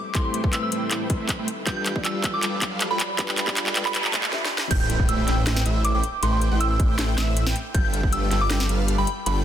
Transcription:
Already playing: felt piano G3 C4 E4 A4 B4, riser
0.14 felt piano G3 C4 E4 A4, supersaw synth A3 E4 B4 C5 G5, synth bell C6, kick, clap, closed hi-hat
0.25 synth bell C6
0.34 closed hi-hat
0.42 felt piano G3 C4 E4, supersaw synth A3 B4 C5 G5, kick
0.46 felt piano B4
0.53 synth bell E6, clap, closed hi-hat
0.63 synth bell E6
0.72 supersaw synth A3 E4 B4 C5 G5, closed hi-hat
0.91 supersaw synth A3 E4 B4 C5 G5, clap, closed hi-hat
1.10 supersaw synth A3 B4 C5, kick, closed hi-hat
1.29 kick, clap, closed hi-hat
1.39 supersaw synth A3 E4 B4 C5 G5
1.48 closed hi-hat
1.66 felt piano G3 D4 F4 B4, supersaw synth G3 F4 A4 B4 G5, synth bell G6, kick, clap, closed hi-hat
1.77 synth bell G6
1.86 clap, closed hi-hat
1.94 felt piano G3 D4 F4, supersaw synth G3 F4 B4, kick
1.98 felt piano D5
2.05 synth bell E6, clap, closed hi-hat
2.24 supersaw synth G3 F4 A4 B4 G5, kick, clap, closed hi-hat
2.34 synth bell D6
2.43 supersaw synth G3 F4 A4 B4 G5, clap, closed hi-hat
2.62 supersaw synth G3 F4 A4 F5, kick, clap, closed hi-hat
2.81 clap, closed hi-hat
2.91 supersaw synth G3 F4 A4 B4 G5, synth bell B5
3.00 clap, closed hi-hat
3.18 felt piano G3 D4 F4 B4, supersaw synth G3 F4 A4 B4, synth bell B5, kick, clap, closed hi-hat, noise sweep
3.29 clap
3.38 clap, closed hi-hat
3.46 felt piano G3 D4 F4 D5, kick, clap
3.57 clap, closed hi-hat
3.67 clap
3.76 supersaw synth G3 F4 A4 B4 G5, clap, closed hi-hat
3.85 synth bell B5, clap
3.95 supersaw synth G3 F4 A4 B4 G5, clap, closed hi-hat
4.05 clap
4.14 supersaw synth G3 F4 F5, kick, clap, closed hi-hat
4.24 clap
4.32 felt piano G3 D4 F4 E5, snare
4.45 snare
4.58 snare
4.71 detuned saw bass A1, supersaw synth A3 E4 B4 C5 G5, digital synth lead G5, synth bell G6, kick, closed hi-hat, crash, impact
4.80 synth bell G6
4.90 closed hi-hat
5.00 detuned saw bass A1, supersaw synth A3 E4 C5, digital synth lead G5, kick
5.09 synth bell E6, closed hi-hat
5.28 detuned saw bass A1, supersaw synth A3 E4 B4 C5 G5, digital synth lead G5, snare, closed hi-hat
5.47 detuned saw bass A1, supersaw synth A3 E4 B4 C5 G5, digital synth lead G5, snare, closed hi-hat
5.57 snare
5.66 detuned saw bass A1, supersaw synth A3 E4 B4 C5 E5, digital synth lead E5, closed hi-hat
5.85 synth bell D6, closed hi-hat
5.94 detuned saw bass A1, supersaw synth A3 E4 B4 C5 G5, digital synth lead G5, synth bell D6
6.04 closed hi-hat
6.23 detuned saw bass A1, supersaw synth A3 E4 B4 C5 G5, digital synth lead G5, synth bell C6, closed hi-hat
6.32 synth bell C6
6.42 closed hi-hat
6.51 detuned saw bass A1, supersaw synth A3 E4 B4 C5 G5, digital synth lead G5
6.61 synth bell E6, closed hi-hat
6.70 synth bell E6
6.79 detuned saw bass A1, supersaw synth A3 E4 B4 C5, digital synth lead G5, kick, closed hi-hat
6.98 detuned saw bass A1, supersaw synth A3 E4 B4 C5 G5, digital synth lead G5, snare, closed hi-hat
7.17 detuned saw bass A1, supersaw synth A3 E4 B4 C5 E5, digital synth lead E5, snare, closed hi-hat
7.37 closed hi-hat
7.46 detuned saw bass A1, supersaw synth A3 E4 B4 C5 G5, digital synth lead G5, snare
7.56 closed hi-hat
7.74 detuned saw bass G1, supersaw synth G3 F4 A4 B4 G5, digital synth lead G5, synth bell G6, kick, closed hi-hat
7.84 synth bell G6
7.94 closed hi-hat
8.03 detuned saw bass G1, supersaw synth F4 A4 B4 G5, digital synth lead G5, kick
8.13 synth bell E6, closed hi-hat
8.31 detuned saw bass G1, supersaw synth G3 F4 A4 B4 G5, digital synth lead G5, snare, closed hi-hat
8.41 synth bell D6
8.50 detuned saw bass G1, supersaw synth G3 F4 A4 B4 G5, digital synth lead G5, snare, closed hi-hat
8.60 snare
8.69 detuned saw bass G1, supersaw synth G3 F4 A4 B4 F5, digital synth lead F5, closed hi-hat
8.88 closed hi-hat
8.98 detuned saw bass G1, supersaw synth G3 F4 A4 B4 G5, digital synth lead G5, synth bell B5
9.07 closed hi-hat
9.26 detuned saw bass G1, supersaw synth G3 F4 A4 B4 G5, digital synth lead G5, synth bell B5, closed hi-hat

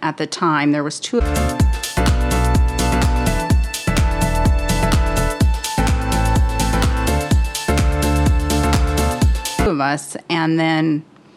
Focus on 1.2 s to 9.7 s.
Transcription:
Already playing: fm bass D2, grand piano D3 D4 A4 C5 F5, string section A5
1.25 snare, closed hi-hat, shaker
1.35 fm bass D2, grand piano B2 D4 A4 C5 F5, open hi-hat, shaker
1.49 closed hi-hat, shaker
1.60 kick, closed hi-hat, shaker
1.73 snare, closed hi-hat, shaker
1.83 snare, open hi-hat, shaker
1.97 fm bass B1, grand piano B2 D4 A4 B4 F5, closed hi-hat, shaker
2.07 kick, snare, clap, closed hi-hat, shaker
2.21 closed hi-hat, shaker
2.31 fm bass B1, grand piano B2 D4 A4 B4 F5, snare, open hi-hat, shaker
2.45 closed hi-hat, shaker
2.55 kick, closed hi-hat, shaker
2.68 snare, closed hi-hat, shaker
2.78 fm bass B1, grand piano B2 D4 A4 B4 F5, open hi-hat, shaker
2.92 fm bass B1, grand piano B2 D4 A4 B4 F5, closed hi-hat, shaker
3.02 kick, snare, clap, closed hi-hat, shaker
3.16 snare, closed hi-hat, shaker
3.26 fm bass E1, grand piano E3 D4 A4 B4 E5, open hi-hat, shaker
3.40 closed hi-hat, shaker
3.50 kick, closed hi-hat, shaker
3.64 closed hi-hat, shaker
3.74 open hi-hat, shaker
3.87 fm bass E1, grand piano E3 D4 A4 B4 E5, closed hi-hat, shaker
3.96 kick, snare, clap, closed hi-hat, shaker
4.11 closed hi-hat, shaker
4.21 fm bass E1, grand piano E3 D4 A4 B4 E5, open hi-hat, shaker
4.35 closed hi-hat, shaker
4.45 kick, closed hi-hat, shaker
4.59 closed hi-hat, shaker
4.69 fm bass E1, grand piano E3 D4 A4 B4 E5, open hi-hat, shaker
4.83 fm bass E1, grand piano E3 D4 A4 B4 E5, closed hi-hat, shaker
4.93 kick, snare, clap, closed hi-hat, shaker
5.06 snare, closed hi-hat, shaker
5.16 fm bass E1, grand piano D4 A4 B4 E5, open hi-hat, shaker
5.30 closed hi-hat, shaker
5.41 kick, closed hi-hat, ride, tambourine, shaker
5.54 snare, closed hi-hat, tambourine, shaker
5.64 snare, open hi-hat, ride, tambourine, shaker
5.77 fm bass A1, grand piano A2 C4 A4 B4 G5, closed hi-hat, tambourine, shaker
5.88 kick, snare, clap, closed hi-hat, ride, tambourine, shaker
6.01 closed hi-hat, shaker
6.12 fm bass A1, grand piano A2 C4 A4 B4 G5, snare, open hi-hat, ride, tambourine, shaker
6.25 closed hi-hat, tambourine, shaker
6.36 kick, closed hi-hat, ride, tambourine, shaker
6.49 snare, closed hi-hat, tambourine, shaker
6.60 fm bass A1, grand piano A2 C4 A4 B4 G5, open hi-hat, ride, tambourine, shaker
6.73 fm bass A1, grand piano A2 C4 A4 B4 G5, closed hi-hat, tambourine, shaker
6.83 kick, snare, clap, closed hi-hat, ride, tambourine, shaker
6.96 snare, closed hi-hat, shaker
7.07 fm bass D2, grand piano D3 D4 A4 C5 F5, open hi-hat, ride, tambourine, shaker
7.21 closed hi-hat, tambourine, shaker
7.31 kick, closed hi-hat, ride, tambourine, shaker
7.44 closed hi-hat, tambourine, shaker
7.55 open hi-hat, ride, tambourine, shaker
7.68 fm bass D2, grand piano D3 D4 A4 C5 F5, closed hi-hat, tambourine, shaker
7.78 kick, snare, clap, closed hi-hat, ride, tambourine, shaker
7.92 closed hi-hat, shaker
8.02 fm bass D2, grand piano D3 D4 A4 C5 F5, open hi-hat, ride, tambourine, shaker
8.16 closed hi-hat, tambourine, shaker
8.26 kick, closed hi-hat, ride, tambourine, shaker
8.40 closed hi-hat, tambourine, shaker
8.50 fm bass D2, grand piano D3 D4 A4 C5 F5, open hi-hat, ride, tambourine, shaker
8.63 fm bass D2, grand piano D3 D4 A4 C5 F5, closed hi-hat, tambourine, shaker
8.73 kick, snare, clap, closed hi-hat, ride, tambourine, shaker
8.87 snare, closed hi-hat, shaker
8.97 fm bass D2, grand piano B2 D4 A4 C5 F5, open hi-hat, ride, tambourine, shaker
9.11 closed hi-hat, tambourine, shaker
9.21 kick, closed hi-hat, ride, tambourine, shaker
9.35 snare, closed hi-hat, tambourine, shaker
9.45 snare, open hi-hat, ride, tambourine, shaker
9.59 fm bass B1, grand piano B2 D4 A4 B4 F5, closed hi-hat, tambourine, shaker

